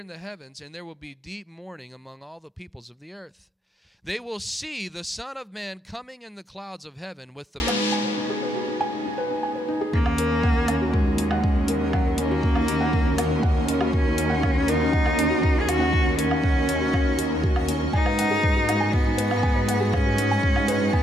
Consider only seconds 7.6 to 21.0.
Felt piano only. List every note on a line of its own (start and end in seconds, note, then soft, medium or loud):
7.60 7.79 D#4 loud
7.60 8.55 F#4 medium
7.60 8.30 G#4 loud
7.60 7.67 B4 loud
7.60 7.92 G#5 loud
7.67 7.79 B4 loud
7.79 7.92 D#4 medium
7.92 8.05 G#5 medium
8.05 8.17 B4 medium
8.18 8.25 D#4 loud
8.30 8.42 G#4 loud
8.43 8.55 B4 medium
8.55 8.68 F#4 medium
8.68 8.80 D#4 medium
8.81 8.93 G#5 loud
8.93 9.00 D#4 medium
9.06 9.13 D#4 medium
9.18 9.30 B4 loud
9.31 9.43 D#4 medium
9.43 9.55 G#5 medium
9.55 9.68 B4 medium
9.68 9.75 D#4 loud
9.81 9.93 G#4 loud
9.93 10.00 C#4 medium
10.06 10.13 C#4 medium
10.19 10.30 A#4 loud
10.31 10.43 C#4 medium
10.44 10.55 F#5 medium
10.57 10.68 A#4 medium
10.69 10.76 C#4 loud
10.81 10.93 F#4 loud
10.94 11.05 A#4 medium
11.06 11.18 D#4 medium
11.18 11.30 C#4 medium
11.31 11.43 F#5 loud
11.43 11.51 C#4 medium
11.56 11.63 C#4 medium
11.69 11.80 A#4 loud
11.81 11.93 C#4 medium
11.94 12.05 F#5 medium
12.07 12.18 A#4 medium
12.19 12.26 C#4 loud
12.31 12.43 F#4 loud
12.57 12.68 D#4 medium
12.69 12.80 C#4 medium
12.81 12.93 F#5 loud
12.93 13.00 C#4 medium
13.05 13.13 C#4 medium
13.18 13.30 A#4 loud
13.30 13.42 C#4 medium
13.43 13.55 F#5 medium
13.55 13.67 A#4 medium
13.68 13.75 C#4 loud
13.81 13.93 F#4 loud
13.93 14.05 A#4 medium
14.06 14.18 D#4 medium
14.18 14.30 C#4 medium
14.30 14.42 F#5 loud
14.43 14.50 C#4 medium
14.55 14.63 C#4 medium
14.68 14.80 A#4 loud
14.81 14.93 C#4 medium
14.92 15.05 F#5 medium
15.05 15.17 A#4 medium
15.18 15.25 C#4 medium
15.30 15.42 F#4 loud
15.43 15.55 A#4 medium
15.55 15.67 D#4 medium
15.68 15.80 C#4 medium
15.80 15.92 F#5 loud
15.93 16.00 C#4 medium
16.05 16.13 C#4 medium
16.18 16.30 A#4 loud
16.30 16.43 C#4 medium
16.43 16.55 F#5 medium
16.56 16.68 A#4 medium
16.68 16.75 C#4 loud
16.81 16.93 F#4 loud
16.93 17.05 A#4 medium
17.06 17.18 D#4 medium
17.17 17.25 F#4 medium
17.30 17.43 A#4 medium
17.43 17.55 F#4 loud
17.55 17.63 C#4 medium
17.68 17.79 C#4 loud
17.80 17.93 C#4 medium
17.93 18.05 G#5 medium
18.05 18.18 B4 medium
18.18 18.30 F#5 medium
18.31 18.43 G#4 loud
18.43 18.55 B4 medium
18.56 18.68 F#4 medium
18.68 18.80 D#4 medium
18.81 18.93 G#5 loud
18.93 19.00 D#4 medium
19.05 19.13 D#4 medium
19.18 19.30 B4 loud
19.31 19.43 D#4 medium
19.43 19.55 G#5 medium
19.56 19.68 B4 medium
19.68 19.80 F#5 medium
19.81 19.93 G#4 loud
19.94 20.05 B4 medium
20.06 20.18 F#4 medium
20.19 20.30 D#4 medium
20.31 20.43 G#5 loud
20.44 20.51 D#4 medium
20.56 20.63 D#4 medium
20.68 20.80 B4 loud
20.81 20.93 D#4 medium
20.93 21.02 G#5 medium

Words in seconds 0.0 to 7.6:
in the heavens, and there will be deep mourning among all the peoples of the earth. They will see the Son of Man coming in the clouds of heaven with the